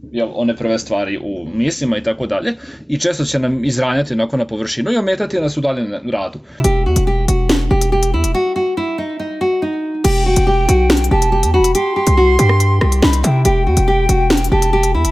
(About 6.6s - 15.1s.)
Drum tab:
CC |------------------------------------------------|------------------------------------------------|x-----------------------------------------------|------------------------------------------------|
HH |x--------x--------x-----x--------x-----x-----x--|------------------------------------------------|x--------x--------x-----x-x-x----x-----x-----x--|x--------x--------x-----x--------x-----x--x-----|
SD |------------------------o-----------------------|------------------------------------------------|------------------------o-----------------------|---------------------r--------r-----o-----------|

CC |------------------------------------------------|
HH |x--------x--------x-----x-x-x----x-----x-----x--|
SD |------------------------o-----------------------|